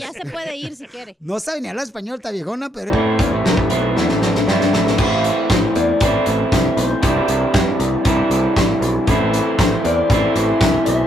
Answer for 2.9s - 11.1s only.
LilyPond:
<<
  \new Staff \with { instrumentName = "Tonewheel organ" } { \time 4/4 \key a \minor \tempo 4 = 117 r1 | r1 | r1 | <a' c'' e'' c'''>1 | }
  \new Staff \with { instrumentName = "Clean electric guitar" } { \time 4/4 \key a \minor c''4 b'4 a'4. r8 | r4 c''8 d''4 r8 e''8 c''8~ | c''4. r2 r8 | r4 c''8 d''4 r8 e''8 e''8 | }
  \new Staff \with { instrumentName = "Clean electric guitar" } { \time 4/4 \key a \minor <a, e a c' e'>4. <a, e a c' e'>4. <a, e a c' e'>4 | <a, e a c' e'>2 <a, e a c' e'>2 | <c e g d' e'>2 <c e g d' e'>2 | <a, e a c' e'>2 <a, e a c' e'>2 | }
  \new Staff \with { instrumentName = "Overdriven electric guitar" } { \time 4/4 \key a \minor <a a'>8 <e e'>16 <a, a>16 <c c'>16 <a, a>16 <b, b>8 <e e'>16 <a, a>8. <g g'>8 <a, a>8 | <a, e a c' e'>2 <a, e a c' e'>2 | <c e g c' e'>2 <c e g c' e'>2 | <a, e a c' e'>2 <a, e a c' e'>2 | }
  \new Staff \with { instrumentName = "Picked electric bass" } { \clef bass \time 4/4 \key a \minor a,8 e,16 a,,16 c,16 a,,16 b,,8 e,16 a,,8. g,8 a,,8 | a,,4 a,,8 e,8 a,,8 a,,8 c,8 b,,8 | c,8 c,8 g,8 c,8 c,8 c,8 a,,8 b,,8 | a,,4 a,,8 e,8 a,,8 a,,8 c,8 b,,8 | }
  \new DrumStaff \with { instrumentName = "Drums" } \drummode { \time 4/4 bd8 <hh bd>8 sn16 bd16 hh8 sn16 sn16 sn16 sn16 sn16 sn16 sn16 sn16 | <cymc bd>8 hh8 <hh bd sn>8 hh8 <hh bd>8 hh8 <hh bd sn>8 hh8 | <hh bd>8 hh8 <hh bd sn>8 hh8 <hh bd>8 hh8 <hh bd sn>8 hh8 | <hh bd>8 hh8 <hh bd sn>8 hh8 <hh bd>8 hh8 <hh bd sn>8 hh8 | }
>>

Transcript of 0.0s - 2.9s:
ya se puede ir si quiere. No sabe ni hablar español, está viejona, pero...